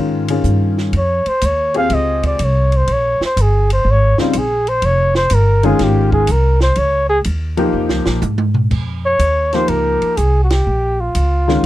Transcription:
0.00 0.43 G#2 medium
0.00 0.26 D#3 medium
0.00 0.26 G#3 medium
0.00 0.27 C#4 medium
0.00 0.27 F4 medium
0.28 0.91 D#3 medium
0.28 0.91 C#4 medium
0.28 0.91 F4 medium
0.28 0.91 G#4 soft
0.28 ride medium
0.44 0.92 G2 medium
0.44 hi-hat pedal medium
0.78 snare soft
0.93 1.24 F2 medium
0.93 ride medium
0.97 1.29 C#5 medium
1.26 1.47 C5 medium
1.26 muted upright bass stroke soft
1.26 ride soft
1.41 1.89 D#2 medium
1.41 hi-hat pedal medium
1.41 ride medium
1.46 1.77 C#5 medium
1.74 2.36 C4 medium
1.74 2.37 F4 medium
1.74 2.36 G4 medium
1.74 2.37 G#4 medium
1.74 1.96 F5 loud
1.74 ride soft
1.90 2.38 C#2 medium
1.90 ride medium
1.94 2.26 D#5 medium
2.23 2.46 D5 medium
2.23 kick soft
2.23 ride soft
2.39 2.87 C2 medium
2.39 hi-hat pedal soft
2.39 ride medium
2.44 2.78 C#5 medium
2.72 ride soft
2.77 2.94 C5 medium
2.87 3.19 A#1 medium
2.87 ride medium
2.93 3.24 C#5 medium
3.20 muted upright bass stroke soft
3.20 snare soft
3.25 3.43 C5 medium
3.37 3.84 G1 medium
3.37 hi-hat pedal medium
3.37 ride medium
3.42 3.72 G#4 medium
3.70 3.92 C5 medium
3.70 ride medium
3.85 4.16 G#1 medium
3.91 4.20 C#5 loud
4.18 4.33 C#3 medium
4.18 4.33 G3 medium
4.18 4.33 C4 medium
4.18 4.33 D#4 medium
4.18 4.40 F4 medium
4.18 muted upright bass stroke soft
4.18 snare medium
4.33 4.81 A#1 medium
4.33 hi-hat pedal soft
4.33 ride medium
4.38 4.70 G#4 medium
4.67 4.87 C5 medium
4.67 ride soft
4.82 5.30 F1 medium
4.82 5.16 C#5 medium
4.82 ride medium
5.15 5.36 C5 medium
5.15 snare medium
5.30 5.79 G1 medium
5.30 hi-hat pedal medium
5.30 ride medium
5.34 5.67 A#4 medium
5.63 6.25 D#3 medium
5.63 6.26 G#3 medium
5.63 6.26 C#4 medium
5.63 6.26 F4 medium
5.63 5.85 G#4 medium
5.63 ride soft
5.79 6.27 G#1 medium
5.79 snare soft
5.79 ride medium
5.83 6.13 G4 medium
6.12 6.33 G#4 medium
6.12 kick medium
6.27 6.76 C2 medium
6.27 hi-hat pedal medium
6.27 ride medium
6.31 6.62 A#4 medium
6.60 6.80 C5 medium
6.60 snare soft
6.75 7.24 C#2 medium
6.75 7.09 C#5 medium
6.75 ride medium
7.09 7.19 G#4 loud
7.24 7.72 D#2 medium
7.24 hi-hat pedal soft
7.24 ride medium
7.57 8.19 F3 medium
7.57 8.19 A#3 medium
7.57 8.20 D#4 medium
7.57 8.20 G4 medium
7.57 ride soft
7.73 7.90 F2 medium
7.89 8.06 C#2 medium
7.89 snare medium
8.06 8.21 A#1 medium
8.06 snare medium
8.22 8.70 G#2 medium
8.22 hi-hat pedal medium
8.22 high tom medium
8.38 high tom medium
8.54 floor tom medium
8.70 9.19 F2 medium
8.70 kick medium
8.70 crash medium
9.06 9.56 C#5 loud
9.19 9.67 D#2 medium
9.19 hi-hat pedal medium
9.19 ride medium
9.53 10.15 F3 medium
9.53 10.15 A#3 medium
9.53 10.16 D#4 medium
9.53 10.16 G4 medium
9.53 9.71 C5 medium
9.53 snare soft
9.53 ride soft
9.68 10.00 C#2 medium
9.68 10.19 A#4 medium
9.68 ride medium
10.02 muted upright bass stroke soft
10.02 ride soft
10.17 10.65 C2 medium
10.17 10.41 G#4 medium
10.17 hi-hat pedal medium
10.17 ride medium
10.44 10.52 F#4 medium
10.50 11.02 G4 medium
10.50 snare medium
10.50 ride medium
10.67 11.14 A#1 medium
11.01 11.66 F4 medium
11.15 11.62 C#2 medium
11.15 hi-hat pedal medium
11.15 ride medium
11.48 11.66 D#3 medium
11.48 11.66 G#3 medium
11.48 11.66 C#4 medium
11.48 11.66 F4 medium
11.48 snare soft

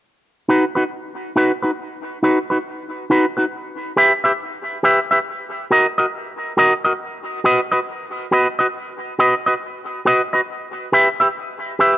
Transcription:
0.49 0.64 D#4 medium
0.49 0.64 F#4 medium
0.49 0.64 B4 medium
0.75 0.84 D#4 medium
0.75 0.83 F#4 medium
0.75 0.83 B4 medium
1.36 1.51 D#4 medium
1.36 1.51 F#4 medium
1.36 1.51 B4 medium
1.62 1.71 D#4 medium
1.62 1.70 F#4 medium
1.62 1.70 B4 medium
2.23 2.38 D#4 medium
2.23 2.38 F#4 medium
2.23 2.38 B4 medium
2.50 2.58 D#4 medium
2.50 2.58 F#4 medium
2.50 2.57 B4 medium
3.10 3.25 D#4 medium
3.10 3.25 F#4 medium
3.10 3.25 B4 loud
3.37 3.45 D#4 soft
3.37 3.44 F#4 medium
3.37 3.44 B4 medium
3.97 4.11 G4 medium
3.97 4.12 B4 medium
3.97 4.12 E5 medium
4.24 4.32 G4 medium
4.24 4.31 B4 medium
4.24 4.31 E5 medium
4.83 4.98 G4 medium
4.83 4.99 B4 medium
4.83 4.99 E5 medium
5.11 5.19 G4 soft
5.11 5.18 B4 medium
5.11 5.18 E5 medium
5.71 5.86 F#4 medium
5.71 5.86 A#4 medium
5.71 5.86 D#5 medium
5.98 6.06 F#4 medium
5.98 6.05 A#4 medium
5.98 6.05 D#5 medium
6.57 6.72 F#4 medium
6.57 6.73 A#4 medium
6.57 6.73 D#5 loud
6.85 6.92 F#4 medium
6.85 6.92 A#4 medium
6.85 6.92 D#5 medium
7.44 7.59 F#4 medium
7.44 7.60 B4 medium
7.44 7.60 D#5 loud
7.72 7.80 F#4 medium
7.72 7.79 B4 medium
7.72 7.79 D#5 medium
8.31 8.46 F#4 medium
8.31 8.47 B4 medium
8.31 8.47 D#5 medium
8.59 8.67 F#4 medium
8.59 8.66 B4 medium
8.59 8.66 D#5 medium
9.19 9.34 F#4 medium
9.19 9.34 B4 medium
9.19 9.34 D#5 medium
9.46 9.54 F#4 soft
9.46 9.54 B4 medium
9.46 9.53 D#5 medium
10.05 10.20 F#4 medium
10.05 10.21 B4 medium
10.05 10.21 D#5 loud
10.33 10.41 F#4 medium
10.33 10.40 B4 medium
10.33 10.40 D#5 medium
10.92 11.07 G4 medium
10.92 11.08 B4 medium
10.92 11.08 E5 medium
11.20 11.28 G4 medium
11.20 11.27 B4 medium
11.20 11.27 E5 medium
11.79 11.94 G4 medium
11.79 11.95 B4 medium
11.79 11.95 E5 medium

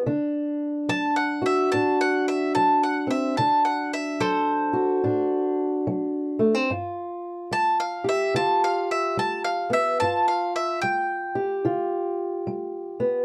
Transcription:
0.06 0.83 D3 medium
0.06 1.74 D4 medium
0.89 1.65 F#3 medium
0.89 1.16 A5 medium
1.16 1.43 F#5 medium
1.42 4.72 F#4 medium
1.46 1.71 E5 medium
1.72 2.49 A2 medium
1.72 3.39 D4 medium
1.72 1.98 A5 medium
2.01 2.27 F#5 medium
2.28 2.54 E5 medium
2.55 3.32 F#3 medium
2.55 2.81 A5 medium
2.83 3.10 F#5 medium
3.07 3.34 C4 medium
3.07 3.37 E5 medium
3.37 4.15 D3 medium
3.37 5.04 D4 medium
3.37 3.64 A5 medium
3.65 3.92 F#5 medium
3.93 4.20 E5 medium
4.20 4.97 F#3 medium
4.20 6.65 A4 medium
4.20 6.65 C5 medium
4.73 6.70 F#4 medium
5.04 5.80 A2 medium
5.04 6.70 D4 medium
5.87 6.63 F#3 medium
6.39 6.54 A3 medium
6.54 6.70 C4 soft
6.70 7.46 G2 medium
6.70 8.35 F4 medium
7.51 8.28 G3 medium
7.51 7.79 A5 medium
7.80 8.06 F5 medium
8.04 10.05 G4 medium
8.09 8.35 E5 medium
8.34 9.11 D3 medium
8.34 10.02 F4 medium
8.34 8.62 A5 medium
8.64 8.90 F5 medium
8.91 9.17 E5 medium
9.17 9.94 G3 medium
9.17 9.44 A5 medium
9.44 9.71 F5 medium
9.70 9.97 B3 medium
9.70 10.00 E5 medium
10.00 10.77 G2 medium
10.00 11.65 F4 medium
10.00 10.27 A5 loud
10.28 10.55 F5 medium
10.56 10.81 E5 medium
10.82 11.59 G3 medium
10.82 13.24 G5 medium
11.35 13.24 G4 medium
11.65 12.41 D3 medium
11.65 13.24 F4 medium
12.47 13.24 G3 medium
13.00 13.24 B3 medium

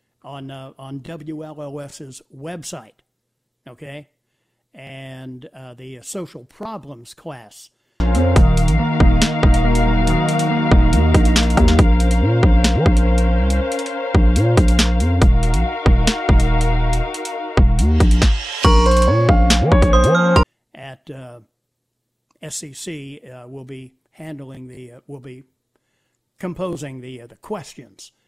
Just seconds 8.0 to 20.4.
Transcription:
8.00 8.16 A#1 loud
8.00 8.33 C#3 medium
8.00 8.36 C#4 medium
8.00 8.36 F4 medium
8.00 15.18 A#4 medium
8.00 8.33 C5 medium
8.00 15.18 F5 medium
8.14 8.35 F2 loud
8.14 8.36 C4 medium
8.14 closed hi-hat medium
8.36 8.70 D#1 loud
8.36 9.43 D#3 loud
8.36 11.75 D#4 medium
8.36 11.75 F#4 medium
8.36 kick loud
8.36 closed hi-hat medium
8.57 closed hi-hat medium
8.68 8.78 A#1 loud
8.68 closed hi-hat medium
8.79 9.63 A#3 medium
9.00 9.21 D#1 loud
9.00 9.42 D#4 medium
9.00 kick loud
9.22 snare loud
9.22 closed hi-hat medium
9.43 10.15 D#1 loud
9.43 10.50 D#4 medium
9.43 kick loud
9.54 closed hi-hat medium
9.65 10.49 A#3 medium
9.75 closed hi-hat medium
9.86 10.93 F#3 medium
10.07 11.15 D#3 medium
10.07 closed hi-hat medium
10.29 closed hi-hat medium
10.39 closed hi-hat medium
10.50 11.35 A#3 medium
10.71 10.95 D#1 loud
10.71 11.13 D#4 medium
10.71 kick loud
10.93 11.13 D#2 loud
10.93 closed hi-hat medium
11.14 11.56 A#1 loud
11.14 11.79 D#4 medium
11.14 kick loud
11.14 closed hi-hat medium
11.25 closed hi-hat medium
11.36 11.79 A#3 medium
11.36 snare loud
11.36 closed hi-hat soft
11.43 closed hi-hat medium
11.50 closed hi-hat medium
11.57 11.78 D#2 loud
11.57 11.79 F#3 medium
11.57 kick loud
11.57 cross-stick medium
11.57 closed hi-hat medium
11.68 snare medium
11.79 12.23 A#1 loud
11.79 15.18 C#4 medium
11.79 15.18 C5 medium
11.79 kick loud
11.79 closed hi-hat medium
12.00 closed hi-hat medium
12.11 closed hi-hat medium
12.22 12.42 A#2 loud
12.43 12.77 A#1 loud
12.43 kick loud
12.64 snare loud
12.64 closed hi-hat medium
12.75 12.85 F3 loud
12.86 13.41 A#1 loud
12.86 kick loud
12.97 closed hi-hat medium
13.18 closed hi-hat medium
13.40 13.60 C2 loud
13.50 closed hi-hat medium
13.72 closed hi-hat medium
13.79 closed hi-hat medium
13.86 closed hi-hat medium
14.15 14.37 A#1 loud
14.15 kick loud
14.36 14.56 A#2 loud
14.36 closed hi-hat medium
14.57 15.02 A#1 loud
14.57 kick loud
14.57 closed hi-hat medium
14.68 closed hi-hat medium
14.79 snare loud
14.79 closed hi-hat medium
15.00 15.21 F2 loud
15.00 closed hi-hat medium
15.22 15.55 D#1 loud
15.22 18.19 D#4 medium
15.22 18.19 F#4 medium
15.22 18.19 A#4 medium
15.22 18.19 F5 medium
15.22 kick loud
15.22 closed hi-hat medium
15.43 closed hi-hat medium
15.54 15.64 A#1 loud
15.54 closed hi-hat medium
15.86 16.07 D#1 loud
15.86 kick loud
16.07 snare loud
16.07 closed hi-hat medium
16.29 17.01 D#1 loud
16.29 kick loud
16.40 closed hi-hat medium
16.61 closed hi-hat medium
16.93 closed hi-hat medium
17.14 closed hi-hat medium
17.25 closed hi-hat medium
17.57 17.80 D#1 loud
17.57 kick loud
17.79 17.99 D#2 loud
17.79 closed hi-hat medium
17.79 reverse cymbal medium
18.00 18.21 A#1 loud
18.00 kick loud
18.00 closed hi-hat medium
18.11 closed hi-hat medium
18.22 kick loud
18.22 snare medium
18.64 19.09 A#1 loud
18.64 20.44 A#3 medium
18.64 20.44 C4 medium
18.64 20.44 C#4 medium
18.64 18.83 A#4 loud
18.64 19.05 C#6 loud
18.64 kick loud
18.64 closed hi-hat medium
18.64 crash loud
18.86 19.04 C5 medium
18.86 closed hi-hat soft
18.91 closed hi-hat medium
18.97 closed hi-hat medium
19.02 closed hi-hat medium
19.07 19.28 A#2 loud
19.07 19.26 C#5 medium
19.29 19.62 A#1 loud
19.29 19.69 F5 medium
19.29 kick loud
19.50 snare loud
19.50 closed hi-hat medium
19.61 19.71 F3 loud
19.72 19.82 A#1 loud
19.72 19.90 C#5 medium
19.72 kick loud
19.82 20.05 A#1 loud
19.82 kick medium
19.82 closed hi-hat medium
19.93 20.33 C5 medium
19.93 20.13 D#6 medium
20.04 20.34 F3 loud
20.04 closed hi-hat medium
20.15 20.35 F6 medium
20.36 20.44 A#1 loud
20.36 20.44 A#4 loud
20.36 20.44 C6 loud
20.36 kick loud
20.36 closed hi-hat medium

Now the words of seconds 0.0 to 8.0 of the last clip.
on uh, on WLOS's website. Okay, and uh, the social problems class